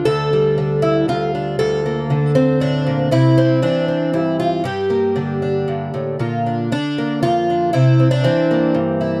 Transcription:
Already playing: D3 D4
0.05 D2 A4
0.33 G3
0.58 D3
0.82 E4
1.08 D2 F4
1.35 D4
1.59 D2 A4
1.86 A#3
2.10 D3
2.35 C4
2.60 A2 D4
2.86 A#2
3.11 C3 E4
3.38 C4
3.62 E3 D4
3.88 C4
4.13 G2 E4
4.40 F4
4.64 G2 G4
4.90 A#3
5.16 D3
5.42 D4
5.68 G2
5.94 A2
6.19 A#2 F4
6.46 D4
6.72 D3 D4
6.98 A#3
7.23 F2 F4
7.50 D4
7.73 C3 E4
8.00 C4
8.11 D4
8.24 E3 C4
8.51 A#3
8.74 G2
9.01 E4

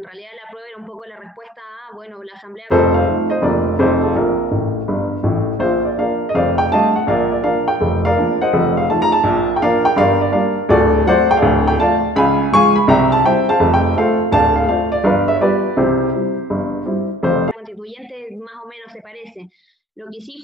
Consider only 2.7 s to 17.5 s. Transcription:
2.70 F1 F2 A4 C5
2.94 C5 F5
3.06 F3 A3 D#4
3.30 C5 D#5
3.42 F1 F2 F3 A#3 D4 A#4 D5
3.79 F1 F2 F3 A3 D#4 A4 C5
4.04 F4 A4
4.15 A#1 A#2 F4 A#4
4.51 A1 A2
4.88 G1 G2
5.23 A1 A2
5.59 A#1 A#2 F4 C5
5.85 D5
5.97 F3 A#3 D4 A#4 D5 F5
6.29 D#5
6.34 F1 F2 C5 D5 F5
6.58 G5
6.71 G3 A3 D4 D#5 F5 A5
6.96 F#5
7.07 A#1 A#2 A#4 D5 F5
7.32 D5
7.43 F3 A#3 D4 A#4 D5 F5
7.68 G5
7.80 F1 F2
8.05 A#4 D5 F5
8.17 F3 A#3 D4
8.41 C5 D#5 F#5
8.53 F1 F2
8.77 F5
8.89 F3 A3 D#4 A5
9.02 A#5
9.12 A5
9.23 A#1 A#2
9.56 G5
9.61 F3 A#3 D4 A#4 D5 F5
9.85 G5
9.96 G1 G2 A#4 D5 F5
10.21 D5
10.32 G3 A#3 D4 A#4 D5 F5
10.69 D1 D2 F#4 A4 D5
11.06 F#3 A3 C4 C5 D5 F#5
11.31 G5
11.37 A4 D5 F5
11.42 D1 D2
11.67 G5
11.79 F3 A3 F4 D5 F5 A5
12.16 C#2 C#3 F5 G#5 B5
12.52 F3 G#3 G#4 F5 G#5 C#6
12.76 B5
12.88 C2 C3 E5 G5 A#5
13.12 A5
13.24 G3 C4 E4 C5 E5 G5
13.49 C5 F5 A5
13.60 F1 F2
13.74 G5
13.96 A3 C4 F4 A4 C5 F5
14.31 D1 D2 D5 F5 A5
14.56 F5
14.67 A3 C4 F4 C5 D5 F5
14.92 D5
15.04 G1 G2 B4 D5 F5
15.28 E5
15.34 C#5
15.41 G3 B3 F4 G4 B4 D5
15.77 C2 C3 E4 G4 C5
16.14 G3 C4 E4
16.50 G1 G2
16.86 G3 C4 E4
17.23 F1 F2 F4 C5
17.48 F5

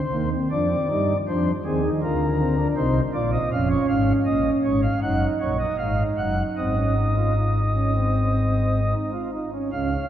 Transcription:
Already playing: C5
0.12 D#2 D#3 A#3
0.32 C4
0.51 F2 F3 D4 D5
0.70 C4
0.89 G2 G3 D#4
1.28 F2 F3 D4 C5
1.65 D#2 D#3 C4 G#4
1.84 D#4
2.03 D2 D3 F4 A#4
2.39 C4
2.58 D4
2.76 C2 C3 D#4 C5
3.14 A#1 A#2 F4 D5
3.33 D#5
3.52 F1 F2 C#4 F5
3.70 C#5
3.88 G#1 G#2 F5
4.26 A#1 A#2 D#5
4.64 G#1 G#2 C#5
4.83 F5
5.02 F#1 F#2 D#4 F#5
5.40 A#1 A#2 C#5
5.59 D#5
5.78 G#1 G#2 F5
6.18 F#1 F#2 F#5
6.57 G#1 G#2 C4 D#5
6.77 C#4
6.97 D#4
7.17 F4
7.36 D#4
7.75 C#4
7.95 C4
8.94 D#4
9.13 F4
9.33 D#4
9.53 C#4
9.72 C#2 C#3 C#4 F5
9.92 C#4

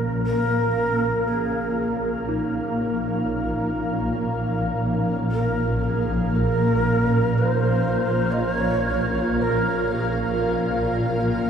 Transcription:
Already playing: A#1 A#2 A#3 C#4 A#4 F5
0.26 A#4
1.27 G#4
2.29 D#4
5.31 A#4
5.83 G#4
6.35 A#4
7.38 B4
7.50 C5
8.31 D#5
8.39 C5
8.51 C#5
9.41 A#4
9.92 G#4
10.42 A#4

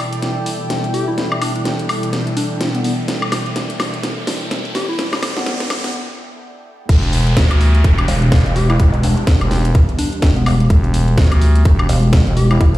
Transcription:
Already playing: B2 E3 G3 E4 A4 D5 G5, riser
0.13 closed hi-hat
0.22 snare, closed hi-hat
0.46 open hi-hat
0.70 snare, closed hi-hat
0.84 closed hi-hat
0.94 G4, open hi-hat
1.08 E4
1.18 E4, snare, closed hi-hat
1.32 high woodblock
1.42 D4, open hi-hat, high woodblock
1.56 D4, closed hi-hat
1.65 snare, closed hi-hat
1.79 closed hi-hat
1.89 open hi-hat, high woodblock
2.03 closed hi-hat
2.13 snare, closed hi-hat
2.27 closed hi-hat
2.37 D4, open hi-hat
2.61 snare, closed hi-hat
2.75 B3, closed hi-hat
2.84 B3, open hi-hat
3.08 snare, closed hi-hat
3.22 high woodblock
3.32 snare, open hi-hat, high woodblock
3.46 closed hi-hat
3.56 snare, closed hi-hat
3.70 closed hi-hat
3.80 snare, open hi-hat, high woodblock
3.94 closed hi-hat
4.03 snare, closed hi-hat
4.27 snare, open hi-hat
4.51 snare, closed hi-hat
4.65 closed hi-hat
4.75 G4, snare, open hi-hat
4.89 E4
4.99 E4, snare, closed hi-hat
5.13 snare, high woodblock
5.23 snare, open hi-hat, high woodblock
5.37 B3, snare, closed hi-hat
5.46 snare, closed hi-hat
5.60 snare, closed hi-hat
5.70 snare, open hi-hat, high woodblock
5.84 B3, snare, closed hi-hat
5.94 B3
6.89 E1 E3 G3 B3 G4, kick, closed hi-hat, crash, downlifter
7.03 closed hi-hat
7.13 open hi-hat
7.27 closed hi-hat
7.37 D2, kick, snare, closed hi-hat
7.51 closed hi-hat, high woodblock
7.61 open hi-hat
7.75 closed hi-hat
7.84 E1, kick, closed hi-hat
7.98 closed hi-hat, high woodblock
8.08 E1, open hi-hat
8.22 closed hi-hat
8.32 kick, snare, closed hi-hat
8.46 E1, closed hi-hat
8.56 G4, open hi-hat
8.70 E4, closed hi-hat, high woodblock
8.80 E1 E4, kick, closed hi-hat
8.94 closed hi-hat
9.03 D4, open hi-hat
9.17 D4, closed hi-hat
9.27 kick, snare, closed hi-hat
9.41 E1, closed hi-hat, high woodblock
9.51 snare, open hi-hat
9.65 closed hi-hat
9.75 kick, closed hi-hat
9.89 closed hi-hat
9.99 D4, open hi-hat
10.13 closed hi-hat
10.22 E1, kick, snare, closed hi-hat
10.36 B3, closed hi-hat
10.46 B3, open hi-hat, high woodblock
10.60 closed hi-hat
10.70 E1, kick, closed hi-hat
10.84 closed hi-hat
10.94 open hi-hat
11.08 closed hi-hat
11.18 D2, kick, snare, closed hi-hat
11.32 closed hi-hat, high woodblock
11.41 open hi-hat
11.56 closed hi-hat
11.65 E1, kick, closed hi-hat
11.79 closed hi-hat, high woodblock
11.89 E1, open hi-hat
12.03 closed hi-hat
12.13 kick, snare, closed hi-hat
12.27 E1, closed hi-hat
12.37 G4, open hi-hat
12.51 E4, closed hi-hat, high woodblock
12.61 E1 E4, kick, closed hi-hat
12.75 closed hi-hat

